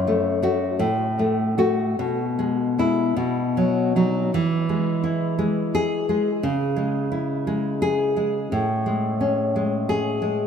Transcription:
Already playing: F#2
0.07 A3
0.42 A3 F#4
0.79 A2
1.19 A3
1.58 A3 F#4
1.99 B2
2.39 G#3
2.78 G#3 E4
3.16 B2
3.57 F#3
3.96 F#3 D#4
4.34 E3
4.69 G#3
5.04 E4
5.39 G#3
5.75 G#4
6.09 G#3
6.43 C#3
6.76 G#3
7.12 E4
7.47 G#3
7.82 G#4
8.17 G#3
8.52 A2
8.86 G#3
9.21 C#4
9.56 G#3
9.89 G#4
10.22 G#3

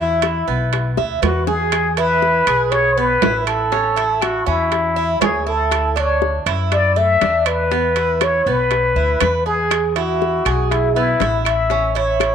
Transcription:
Already playing: E2 E4
0.22 high bongo, high timbale
0.48 B1 B3
0.73 high bongo, high timbale
0.97 D2 E4, high bongo
1.22 E2 F#4 B4, high timbale, low timbale
1.47 G#4, low bongo
1.72 high bongo, high timbale, claves
1.97 E4 B4, high bongo, high timbale
2.22 high bongo
2.47 B1 G#4, high timbale, claves
2.71 C#5, high bongo, high timbale
2.97 B3 B4, high bongo
3.22 A1 E4, high bongo, low bongo, high timbale, low timbale
3.46 A4, high bongo, high timbale, claves
3.72 C#4, high bongo
3.96 E4, high bongo, high timbale
4.22 F#4, high bongo, high timbale, claves
4.46 E2 C#4 E4
4.72 high bongo, high timbale
4.96 E4
5.21 D2 G#4 C#5, high bongo, low bongo, high timbale, low timbale, claves
5.46 E4 A4, high bongo
5.71 high bongo, high timbale, claves
5.96 D4 C#5, high bongo, high timbale
6.22 high bongo
6.46 F#2 E4, high timbale, claves
6.72 D5, high bongo, high timbale
6.96 A3 E5, high bongo
7.21 E2 D4, high bongo, low bongo, high timbale
7.46 B4, high bongo, high timbale, claves
7.71 B3, high bongo
7.96 E4, high bongo, high timbale
8.21 C#5, high bongo, high timbale, claves
8.46 B1 B3 B4
8.71 high bongo, high timbale
8.95 D2 E4
9.21 E2 B4, high bongo, low bongo, high timbale, claves
9.46 G#4, high bongo
9.71 high bongo, high timbale, claves
9.96 E4 F#4, high bongo, high timbale
10.22 high bongo
10.45 B1 G#4, high timbale, claves
10.71 E4, high bongo, high timbale
10.94 B3 E4, high bongo
11.20 A1 E4, high bongo, low bongo, high timbale
11.45 E5, high bongo, high timbale, claves
11.70 C#4, high bongo
11.95 E4 C#5, high bongo, high timbale
12.20 high bongo, high timbale, claves

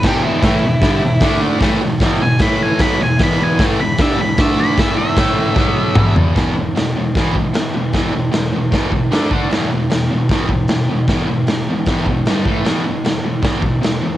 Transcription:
0.03 E2 B2 E3 G4, kick, snare, crash
0.23 E4
0.42 A2 E3 A3, kick, snare, open hi-hat
0.63 E2 B2
0.82 G2 D3 G3, kick, snare, open hi-hat
1.03 E2 B2
1.20 D3 A3 D4, kick, snare, open hi-hat
1.60 A2 E3 A3, kick, snare, open hi-hat
1.81 E2 B2
2.00 E2 B2 E3, kick, snare, open hi-hat
2.21 E2 B2 G#5
2.39 A2 E3 A3 B5, kick, snare, open hi-hat
2.63 G#5
2.79 B2 F#3 B3 B5, kick, snare, open hi-hat
3.01 E2 B2 G#5
3.19 E2 B2 E3, kick, snare, open hi-hat
3.23 B5
3.43 G#5
3.59 A2 E3 A3, kick, snare, open hi-hat
3.80 E2 B2 B5
3.98 G2 D3 G3 E5, kick, snare, open hi-hat
4.18 E2 B2 B5
4.37 D3 A3 D4 E5, kick, snare, open hi-hat
4.60 B5
4.78 E3 B3 E4 E5, kick, snare, open hi-hat
4.98 E5
5.16 A2 E3 A3, kick, snare, open hi-hat
5.56 B2 F#3 B3, kick, snare
5.95 E2 B2 E3, kick, mid tom
6.16 floor tom
6.35 E2 B2 E3, kick, snare, open hi-hat
6.56 E2 B2
6.75 E2 B2, snare, open hi-hat
6.96 E2 B2
7.15 E2 B2 E3, kick, snare, open hi-hat
7.35 E2 B2, kick
7.53 E2 B2, snare, open hi-hat
7.73 E2 B2
7.93 E2 B2 E3, kick, snare, open hi-hat
8.12 E2 B2
8.31 E2 B2, snare, open hi-hat
8.53 E2 B2
8.72 E2 B2 E3, kick, snare, open hi-hat
8.91 E2 B2, kick
9.11 D3 A3 D4, snare, open hi-hat
9.31 D3 A3 D4, kick
9.50 E2 B2 E3, snare, open hi-hat
9.71 E2 B2
9.90 E2 B2, snare, open hi-hat
10.10 E2 B2
10.29 E2 B2 E3, kick, snare, open hi-hat
10.49 E2 B2, kick
10.68 E2 B2, snare, open hi-hat
10.89 E2 B2
11.08 E2 B2 E3, kick, snare, open hi-hat
11.28 E2 B2
11.47 E2 B2, snare, open hi-hat
11.69 E2 B2
11.86 E2 B2 E3, kick, snare, open hi-hat
12.06 E2 B2, kick
12.26 G2 D3 G3, snare, open hi-hat
12.45 A2 E3 A3, kick
12.65 E2 B2 E3, snare, open hi-hat
12.85 E2 B2
13.04 E2 B2, snare, open hi-hat
13.24 E2 B2
13.42 E2 B2 E3, kick, snare, open hi-hat
13.62 E2 B2, kick
13.81 E2 B2, snare, open hi-hat
14.02 E2 B2

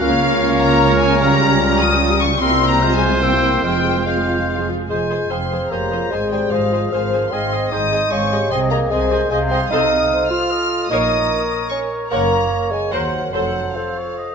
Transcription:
0.01 C#2 C#3 A#3 C#4 F4 A#4 C#5 F5 F6
0.11 A#3 C#4
0.22 C#4 F4
0.32 A#3 C#4
0.41 C#4 F4
0.51 A#3 C#4
0.61 C#4 F4 A#5
0.71 A#3 C#4
0.82 C#4 F4
0.92 A#3 C#4
1.00 C#4 F4 G#5
1.11 A#3 C#4
1.20 F3 G3 F4 A#5
1.31 G3 G4
1.41 F3 F4
1.51 G3 G4
1.61 F3 F4
1.71 G3 G4
1.80 F3 F4 D#6
1.91 G3 G4
2.01 F3 F4
2.10 G3 G4
2.21 F3 F4 C#6
2.31 G3 G4
2.40 C2 C3 G3 A#3 C4 E4 A#4 C5 C6 E6
2.50 A#3 G4
2.61 C4 E4
2.68 A#3 G4 A#5
2.81 F3 G#3 C4 F4 C5 F6
2.92 G#3 G#4 G#5
3.01 F3 F4
3.11 G#3 G#4
3.22 A#3 C4 E4 C5 G5 E6
3.32 A#3 G4
3.42 C4 E4
3.53 A#3 G4
3.63 F1 F2 F3 G#3 C4 F4 C5 G5 F6
3.74 G#3 G#4
3.84 F3 F4
3.95 G#3 G#4
4.06 F3 G#3 C4 F4 C5 F5 F6
4.17 G#3 G#4
4.28 F3 F4
4.38 G#3 G#4
4.48 F3 F4
4.59 G#3 G#4
4.69 F3 F4
4.80 G#3 G#4
4.89 F1 F2 G#3 F4 G#4 C5 G#5
5.10 G#4 C5 G#5
5.30 F1 F2 C4 G#4 C5 F5 G#5 C6
5.51 G#4 C5 G#5
5.71 F1 F2 A#3 G4 G#4 C5 C#5 G#5 A#5
5.91 F4 G#4 C5 G#5
6.11 G#1 G#2 G#3 G#4 C5 G#5
6.31 G3 G#4 C5 G5 G#5
6.51 G#1 G#2 F3 G4 G#4 C5 D#5 F5 G#5
6.72 F4 G#4 C5 G#5
6.91 G#1 G#2 F3 G#4 A#4 C5 F5 G#5
7.12 G#4 C5 G#5
7.32 G#1 G#2 C4 G#4 D#5 F5 G#5 C6
7.52 G#4 D#5 G#5
7.71 G#1 G#2 D#4 G#4 C5 D#5 G#5 D#6
7.92 G#4 C5 D#5 G#5
8.11 G#1 G#2 C#4 G#4 D#5 F5 G#5 C#6
8.31 G4 G#4 D#5 G#5
8.51 C2 C3 C4 G#4 D#5 G#5 C6
8.71 A#3 G#4 D#5 G#5 A#5
8.90 C2 C3 G#3 G#4 A#4 C5 D#5 G#5
9.11 G#4 C5 D#5 G#5
9.31 C2 C3 G#3 G#4 C5 D#5 F5 G#5
9.50 C4 G#4 D#5 G#5 C6
9.71 C2 C3 D#4 A4 C5 D#5 F5 D#6
10.11 C5
10.30 F4 F6
10.50 A4 D#5
10.90 A#1 A#2 D#4 A#4 C#5 F5 D#6
11.70 C#4 A#4 C#5 C#6
12.10 F#1 F#2 A#3 A#4 C#5 F#5 A#5
12.51 C#5
12.72 G#3 G#5
12.92 D#2 F#3 A#4 C5 F#5
13.33 F1 F2 F#3 A4 C5 F#5
13.76 F3 A4 C5 F5
13.97 C#5
14.18 D#5

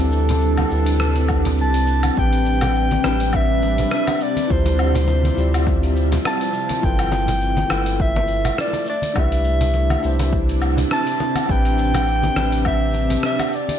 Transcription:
Already playing: D2 C3 G3 C4 D4 E4 G4 A4 B4
0.00 closed hi-hat, shaker
0.12 shaker
0.29 closed hi-hat, muted conga, low conga, shaker
0.42 shaker
0.57 closed hi-hat, high conga, low woodblock, shaker
0.68 D2 C4 E4 G4, shaker
0.74 B4
0.86 closed hi-hat, shaker
1.00 cross-stick, shaker
1.16 closed hi-hat, shaker
1.28 kick, low woodblock, shaker
1.45 closed hi-hat, muted conga, low conga, shaker
1.58 C2 A5, shaker
1.74 closed hi-hat, shaker
1.87 shaker
2.03 closed hi-hat, high conga, low woodblock, shaker
2.15 A1 C3 G3 C4 D4 G4 B4, kick, shaker
2.19 B4 G5
2.33 closed hi-hat, shaker
2.45 shaker
2.61 closed hi-hat, muted conga, low conga, low woodblock, shaker
2.75 shaker
2.91 closed hi-hat, high conga, shaker
3.02 A1 C4 D4, cross-stick, muted conga, shaker
3.06 G4 B4
3.20 closed hi-hat, shaker
3.33 E5, kick, low woodblock, shaker
3.49 shaker
3.62 muted conga, shaker
3.78 closed hi-hat, low conga, shaker
3.91 E5, cross-stick, shaker
4.07 closed hi-hat, muted conga, low woodblock, shaker
4.20 F3 D5 E5, shaker
4.37 closed hi-hat, high conga, shaker
4.48 D2 E4 F4 C5, kick, shaker
4.52 G4 C5
4.66 closed hi-hat, muted conga, shaker
4.79 low woodblock, shaker
4.95 closed hi-hat, low conga, shaker
5.08 muted conga, shaker
5.24 closed hi-hat, high conga, shaker
5.35 D2 E4 F4 G4, shaker
5.40 D5
5.54 closed hi-hat, low woodblock, shaker
5.67 kick, muted conga, shaker
5.83 closed hi-hat, shaker
5.96 shaker
6.12 closed hi-hat, muted conga, low conga, shaker
6.25 A5, cross-stick, low woodblock, shaker
6.41 closed hi-hat, shaker
6.54 shaker
6.69 closed hi-hat, muted conga, high conga, shaker
6.80 G1 A3 E4 F4 A4, kick, shaker
6.85 B4 G5
6.99 closed hi-hat, low woodblock, shaker
7.12 muted conga, shaker
7.28 closed hi-hat, low conga, shaker
7.42 shaker
7.57 closed hi-hat, high conga, shaker
7.68 G1 E4 F4, cross-stick, muted conga, low woodblock, shaker
7.72 A4 B4
7.86 closed hi-hat, shaker
7.99 E5, kick, shaker
8.16 muted conga, shaker
8.28 shaker
8.45 closed hi-hat, low conga, low woodblock, shaker
8.58 D5, cross-stick, shaker
8.73 closed hi-hat, muted conga, shaker
8.87 C3 D4 E4 D5, shaker
9.02 closed hi-hat, high conga, shaker
9.14 C2 D4 E4 G4, kick, muted conga, low woodblock, shaker
9.19 B4 E5
9.32 closed hi-hat, shaker
9.45 shaker
9.61 closed hi-hat, low conga, shaker
9.74 muted conga, shaker
9.90 closed hi-hat, high conga, low woodblock, shaker
10.00 D4 E4 G4, shaker
10.04 C2 C5
10.19 closed hi-hat, muted conga, shaker
10.33 kick, shaker
10.49 closed hi-hat, shaker
10.62 low woodblock, shaker
10.77 closed hi-hat, muted conga, low conga, shaker
10.91 A5, cross-stick, shaker
11.07 closed hi-hat, shaker
11.20 muted conga, shaker
11.35 closed hi-hat, high conga, low woodblock, shaker
11.46 A1 C4 D4 G4, kick, shaker
11.51 B4 G5
11.65 closed hi-hat, shaker
11.78 shaker
11.94 closed hi-hat, muted conga, low conga, low woodblock, shaker
12.08 shaker
12.23 closed hi-hat, high conga, shaker
12.34 A1 C4 D4 G4, cross-stick, muted conga, shaker
12.40 B4
12.52 closed hi-hat, shaker
12.65 E5, kick, low woodblock, shaker
12.81 shaker
12.94 muted conga, shaker
13.10 closed hi-hat, low conga, shaker
13.23 E5, cross-stick, shaker
13.39 closed hi-hat, muted conga, low woodblock, shaker
13.53 F3 C4 D5 E5, shaker
13.69 closed hi-hat, high conga, shaker

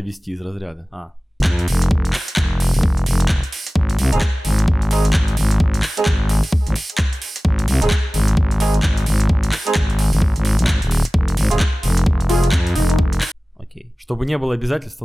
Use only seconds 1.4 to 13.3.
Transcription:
1.44 F2, kick, clap
1.59 closed hi-hat
1.68 F1, open hi-hat
1.82 closed hi-hat
1.91 F1, kick
2.05 closed hi-hat
2.13 clap, open hi-hat
2.28 closed hi-hat
2.36 F1, kick, clap
2.60 open hi-hat
2.74 F1, open hi-hat
2.83 kick
2.97 closed hi-hat
3.06 F1, open hi-hat
3.20 closed hi-hat
3.29 kick, clap
3.43 closed hi-hat
3.52 open hi-hat
3.67 closed hi-hat
3.75 G#1, kick
3.90 closed hi-hat
3.99 C2, open hi-hat
4.13 D#1 G#3 C4 D#4 G#4, closed hi-hat
4.21 kick, clap
4.45 G#1, open hi-hat
4.59 closed hi-hat
4.68 G#1, kick
4.82 closed hi-hat
4.91 G#3 C4 D#4 G#4, open hi-hat
5.05 closed hi-hat
5.13 G#1, kick, clap
5.28 closed hi-hat
5.37 G#1, open hi-hat
5.51 closed hi-hat
5.60 G#1, kick
5.74 closed hi-hat
5.83 clap, open hi-hat
5.97 G#3 C4 D#4 G#4, closed hi-hat
6.06 G#1, kick, clap
6.29 open hi-hat
6.43 open hi-hat
6.52 kick
6.67 G#1, closed hi-hat
6.76 open hi-hat
6.90 closed hi-hat
6.98 kick, clap
7.13 closed hi-hat
7.22 open hi-hat
7.36 closed hi-hat
7.45 G#1, kick
7.59 closed hi-hat
7.68 C2, open hi-hat
7.82 D#1 G#3 C4 D#4 G#4, closed hi-hat
7.90 kick, clap
8.14 G#1, open hi-hat
8.28 closed hi-hat
8.37 G#1, kick
8.51 closed hi-hat
8.60 G#3 C4 D#4 G#4, open hi-hat
8.74 closed hi-hat
8.83 G#1, kick, clap
8.97 closed hi-hat
9.06 G#1, open hi-hat
9.20 closed hi-hat
9.29 G#1, kick
9.43 closed hi-hat
9.52 clap, open hi-hat
9.66 G#3 C4 D#4 G#4, closed hi-hat
9.75 G#1, kick, clap
9.90 closed hi-hat
9.99 open hi-hat
10.13 G#1, open hi-hat
10.22 kick
10.36 G#1, closed hi-hat
10.45 open hi-hat
10.59 A#1, closed hi-hat
10.67 G#1, kick, clap
10.82 D#1, closed hi-hat
10.91 open hi-hat
11.05 closed hi-hat
11.14 F1, kick
11.28 closed hi-hat
11.37 G#1, open hi-hat
11.51 D#1 G#3 C4 F4 G#4, closed hi-hat
11.60 kick, clap
11.83 F1, open hi-hat
11.97 closed hi-hat
12.06 F1, kick
12.20 closed hi-hat
12.29 G#3 C4 F4 G#4, open hi-hat
12.44 F4, closed hi-hat
12.52 F2, kick, clap
12.67 closed hi-hat
12.76 F1 D#4, open hi-hat
12.90 D#4, closed hi-hat
12.99 F1, kick
13.13 closed hi-hat
13.21 clap, open hi-hat

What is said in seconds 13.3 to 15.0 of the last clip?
окей. Чтобы не было обязательства